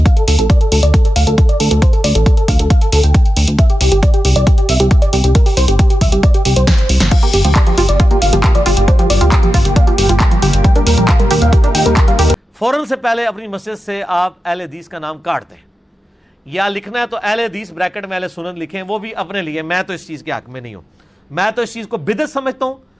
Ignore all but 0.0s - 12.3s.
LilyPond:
<<
  \new Staff \with { instrumentName = "Supersaw synth" } { \time 4/4 \key g \minor \tempo 4 = 136 f''16 a'16 a'16 a'16 d''16 a'16 a'16 d''16 a'16 a'16 f''16 a'16 a'16 d''16 a'16 a'16 | c''16 a'16 d''16 a'16 a'16 a'16 f''16 a'16 f''16 a'16 a'16 g''4 r16 | e''16 g'16 g'16 g'16 d''16 g'16 g'16 d''16 g'16 g'16 e''16 g'16 g'16 d''16 g'16 g'16 | bes'16 g'16 c''16 g'16 g'16 g'16 e''16 g'16 d''16 g'16 g'16 c''4 r16 |
f''16 g'16 g'16 g'16 d''16 g'16 g'16 d''16 g'16 g'16 f''16 g'16 g'16 d''16 g'16 g'16 | c''16 g'16 d''16 g'16 r16 g'16 f''16 g'16 f''16 g'16 g'16 g''4 r16 | g''16 bes'16 bes'16 bes'16 f''16 bes'16 bes'16 f''16 bes'16 bes'16 g''16 bes'16 bes'16 f''16 bes'16 bes'16 | }
  \new Staff \with { instrumentName = "Analog synth pad" } { \time 4/4 \key g \minor << { r1 | r1 | r1 | r1 |
<bes, g bes g'>1~ | <bes, g bes g'>1~ | <bes, g bes g'>1 | } \\ { r1 | r1 | r1 | r1 |
f'1~ | f'1 | ees'1 | } >> }
  \new Staff \with { instrumentName = "Synth arpeggio sound" } { \time 4/4 \key g \minor r1 | r1 | r1 | r1 |
f16 bes16 r16 f16 r16 f16 f'16 r16 f'16 bes16 r16 f16 r16 f16 f'16 r16 | d'16 f16 r16 f'16 r16 f16 f'16 r16 d'16 f16 r16 f'16 r16 f16 g'16 r16 | g16 d'16 r16 g16 r16 g16 g'16 r16 g'16 d'16 r16 g16 r16 g16 g'16 r16 | }
  \new Staff \with { instrumentName = "Analog synth bass" } { \clef bass \time 4/4 \key g \minor r8 d,16 a,,16 r8 d,16 d,16 r8 d,16 d,16 r8 d,16 d,16 | r8 d,16 a,,16 r8 d,16 d,16 r8 d,16 d,16 r8 d,16 d,16 | r8 c,16 g,,16 r8 c,16 c,16 r8 c,16 c,16 r8 c,16 c,16 | r8 c,16 g,,16 r8 c,16 c,16 r8 c,16 c,16 r8 c,16 g,,16 |
r8 g,,16 d,16 r8 g,,16 g,,16 r8 g,,16 g,,16 r8 g,,16 g,,16 | r8 g,,16 d,16 r8 g,,16 g,,16 r8 g,,16 g,,16 r8 g,,16 g,,16 | r8 ees,16 bes,,16 r8 ees,16 ees,16 r8 ees,16 ees,16 r8 ees,16 ees,16 | }
  \new DrumStaff \with { instrumentName = "Drums" } \drummode { \time 4/4 <hh bd>16 hh16 hho16 hh16 <hh bd>16 hh16 hho16 hh16 <hh bd>16 hh16 hho16 hh16 <hh bd>16 hh16 hho16 hh16 | <hh bd>16 hh16 hho16 hh16 <hh bd>16 hh16 <hho bd>16 hh16 <hh bd>16 hh16 hho16 hh16 <hh bd>16 hh16 hho16 hh16 | <hh bd>16 hh16 hho16 hh16 <hh bd>16 hh16 hho16 hh16 <hh bd>16 hh16 hho16 hh16 <hh bd>16 hh16 hho16 hh16 | <hh bd>16 hho16 hho16 hh16 <hh bd>16 hh16 <hho bd>16 hh16 <hh bd>16 hh16 hho16 hh16 <hh bd sn>16 hh16 hho16 <hh sn>16 |
<cymc hh bd>16 hh16 hho16 hh16 <hc hh bd>16 hh16 hho16 hh16 <hh bd>16 hh16 hho16 hh16 <hc hh bd>16 hh16 hho16 hh16 | <hh bd>16 hh16 hho16 hh16 <hc hh bd>16 hh16 <hho bd>16 hh16 <hh bd>16 hh16 hho16 hh16 <hc hh bd>16 hh16 hho16 hh16 | <hh bd>16 hh16 hho16 hh16 <hc hh bd>16 hh16 hho16 hh16 <hh bd>16 hh16 hho16 hh16 <hc hh bd>16 hh16 hho16 hh16 | }
>>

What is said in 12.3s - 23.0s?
فوراً سے پہلے اپنی مسجد سے آپ اہل حدیث کا نام کاٹ دیں۔ یا لکھنا ہے تو اہل حدیث بریکٹ میں اہل سنت لکھیں، وہ بھی اپنے لیے، میں تو اس چیز کے حق میں نہیں ہوں۔ میں تو اس چیز کو بدت سمجھتا ہوں۔